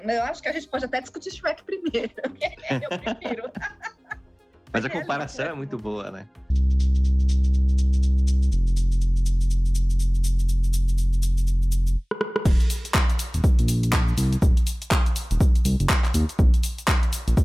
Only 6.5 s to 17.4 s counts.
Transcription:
Already playing: analog synth bass C2
6.55 shaker
6.70 shaker
6.80 shaker
6.95 shaker
7.05 shaker
7.19 shaker
7.29 shaker
7.44 shaker
7.54 shaker
7.69 shaker
7.78 shaker
7.93 shaker
8.03 shaker
8.18 shaker
8.27 shaker
8.42 shaker
8.52 analog synth bass F1, shaker
8.67 shaker
8.77 shaker
8.92 shaker
9.01 shaker
9.16 shaker
9.26 shaker
9.41 shaker
9.50 shaker
9.65 shaker
9.75 shaker
9.90 shaker
10.00 shaker
10.15 shaker
10.24 shaker
10.39 shaker
10.49 shaker
10.64 shaker
10.73 shaker
10.88 shaker
10.98 shaker
11.13 shaker
11.23 shaker
11.38 shaker
11.47 shaker
11.62 shaker
11.72 shaker
11.87 shaker
12.11 cross-stick
12.21 cross-stick
12.36 cross-stick
12.45 analog synth bass D#1, kick, crash, shaker
12.60 closed hi-hat, shaker
12.70 open hi-hat, shaker
12.85 closed hi-hat, shaker
12.94 kick, clap, shaker
13.10 closed hi-hat, shaker
13.19 open hi-hat, shaker
13.34 analog synth bass D#1, closed hi-hat, shaker
13.44 kick, shaker
13.59 analog synth bass A#1, closed hi-hat, shaker
13.68 open hi-hat, shaker
13.83 closed hi-hat, shaker
13.93 kick, clap, shaker
14.08 shaker
14.18 analog synth bass C2, open hi-hat, shaker
14.33 closed hi-hat, shaker
14.42 analog synth bass D#1, kick, shaker
14.57 closed hi-hat, shaker
14.67 open hi-hat, shaker
14.82 closed hi-hat, shaker
14.91 kick, clap, shaker
15.06 closed hi-hat, shaker
15.16 open hi-hat, shaker
15.31 analog synth bass D#1, closed hi-hat, shaker
15.41 kick, shaker
15.55 closed hi-hat, shaker
15.65 analog synth bass C2, open hi-hat, shaker
15.80 analog synth bass F#1, closed hi-hat, shaker
15.89 kick, clap, shaker
16.04 clap, closed hi-hat, shaker
16.14 analog synth bass D#2, open hi-hat, shaker
16.29 closed hi-hat, shaker
16.39 analog synth bass A#1, kick, shaker
16.54 closed hi-hat, shaker
16.63 open hi-hat, shaker
16.78 closed hi-hat, shaker
16.88 kick, clap, shaker
17.03 closed hi-hat, shaker
17.13 open hi-hat, shaker
17.28 analog synth bass A#1, closed hi-hat, shaker
17.37 kick, shaker

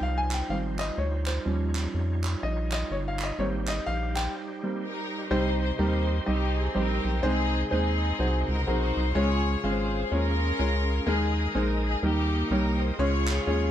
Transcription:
Already playing: grand piano F3 G3 C4 D#4, tonewheel organ G3 D#4 F4 C5
0.01 analog synth bass C2, grand piano F5
0.18 grand piano G#5
0.31 grand piano G5, clap
0.49 analog synth bass G#1, grand piano D#3 F3 G3 C4 F5
0.79 grand piano D#5, clap
0.98 analog synth bass D2, grand piano C#5
1.26 grand piano C5, clap
1.45 analog synth bass D#2, grand piano F3 G3 C#4, tonewheel organ C#5
1.75 clap
1.94 analog synth bass F2
2.24 clap
2.43 analog synth bass A#1, grand piano D#5
2.72 grand piano D#5, clap
2.91 analog synth bass G1, grand piano C#5
3.08 grand piano F5
3.19 clap
3.24 grand piano D#5
3.39 analog synth bass G#1, grand piano G3 A#3 C4 C#5, tonewheel organ G3 G4 C5
3.67 grand piano D#5, clap
3.86 analog synth bass A#1, grand piano F5
4.16 grand piano G5, clap
4.63 grand piano G3 A#3 C4
4.84 string section D#4 G4 A#4
5.31 analog synth bass C2, grand piano C3 G3 C4 D#4 G4 C5, string section D#4 G4 C5, tonewheel organ G4 C5 D#5 C6
5.61 string section C5
5.79 analog synth bass D#2, grand piano G3 C4 D#4 G4 A#4, string section D#4 G4 C5
6.26 analog synth bass C2, grand piano G3 C4 D#4 G4 D#5, string section C4 D#4 G4
6.57 string section G#4
6.75 analog synth bass A#1, grand piano G3 C4 D#4 G4 C5, string section D#4 G4 A#4
7.05 analog synth bass B1
7.23 analog synth bass C2, grand piano C3 G#3 C4 D#4 G#4 C5, string section C4 D#4 G#4, tonewheel organ G#4
7.71 analog synth bass D#2, grand piano G#3 C4 D#4 G#4 C5, string section C4 D#4 G#4
8.19 analog synth bass C2, grand piano C3 C4 D#4 F#4 G#4 C5, tonewheel organ F#5
8.48 analog synth bass C#2, string section A#4
8.67 analog synth bass B1, grand piano C4 D#4 F#4 G#4 A#4, string section D#4 F#4 C5
8.97 analog synth bass C2
9.15 analog synth bass C#2, grand piano C#3 G#3 C#4 F4 G#4 C#5, tonewheel organ C#4 G#4 F5, string section F4 G#4 C#5
9.64 analog synth bass G#1, grand piano G#3 C#4 F4 G#4 F5, string section F4 G#4 C5
10.11 analog synth bass D#2, grand piano G#3 C#4 F4 G#4 C#5, string section C#4 F4 A#4
10.59 analog synth bass C#2, grand piano G#3 C#4 F4 G#4 C#5
11.06 analog synth bass D#2, grand piano D#3 G#3 A#3 D#4 G#4 A#4, string section D#4 G#4, tonewheel organ A#4 D#5 G#5 D#6
11.55 analog synth bass A#1, grand piano G#3 A#3 D#4 G#4 C5, string section A#4
11.86 string section G#4
12.03 analog synth bass D#2, grand piano D#3 G3 A#3 D#4 G4 A#4, string section A#3 D#4 G4, tonewheel organ D#5 G5
12.51 analog synth bass C2, grand piano G3 A#3 D#4 G4 C#5, string section A#4
12.81 string section C5
12.99 analog synth bass C#2, grand piano C#3 G#3 C#4 F4 G#4 C#5, tonewheel organ C#4 G#4 F5, string section F4 G#4 C#5
13.27 clap
13.47 analog synth bass D#2, grand piano G#3 C#4 F4 G#4 C#5, string section C#5

